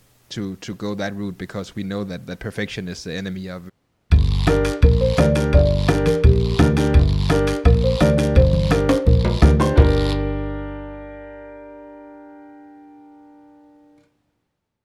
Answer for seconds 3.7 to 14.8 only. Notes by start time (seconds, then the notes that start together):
4.11 G1, bombo low, high conga, high timbale, long guiro
4.47 D4 G4 A#4, bombo rim, high conga, high timbale, short guiro
4.65 high timbale, short guiro
4.82 A#1 A#4, bombo low, high conga, low conga, high timbale, long guiro
5.01 C5
5.17 D2 D4 G4 A#4 D5, bombo rim, high conga, high timbale, low timbale, short guiro
5.35 D4 G4 A#4, high timbale, short guiro
5.53 G1 D5, bombo low, high conga, high timbale, long guiro
5.88 D4 G4 A#4, bombo rim, high conga, high timbale, short guiro
6.06 A#4, high conga, high timbale, short guiro
6.24 A#1 G4, bombo low, high conga, low conga, high timbale, long guiro
6.59 D2 D4 G4 A#4, bombo rim, high conga, low conga, high timbale, low timbale, short guiro
6.77 D4 G4 A#4, high timbale, short guiro
6.94 G1, bombo low, high conga, high timbale, long guiro
7.29 D4 G4 A#4, bombo rim, high conga, high timbale, short guiro
7.47 high timbale, short guiro
7.65 A#1 A#4, bombo low, bombo rim, high conga, low conga, high timbale, long guiro
7.84 C5
8.00 D2 D4 G4 A#4 D5, bombo rim, high conga, high timbale, short guiro
8.17 D4 G4 A#4, high timbale, short guiro
8.35 G1 C5, bombo low, high conga, low conga, high timbale, long guiro
8.53 high conga
8.71 D4 G4 A#4, bombo rim, high conga, high timbale, short guiro
8.89 C5, high timbale, short guiro
9.06 A#1 A#4, bombo low, high conga, low conga, long guiro
9.25 low timbale
9.42 D2 D4 G4 A#4, bombo low, bombo rim, high conga, low timbale, short guiro
9.59 D4 G4 C5, low timbale, short guiro
9.76 G1 D4 G4 A#4, bombo low, low conga, low timbale, long guiro
9.80 A#4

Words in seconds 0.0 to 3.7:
to to go that route because we know that that perfection is the enemy of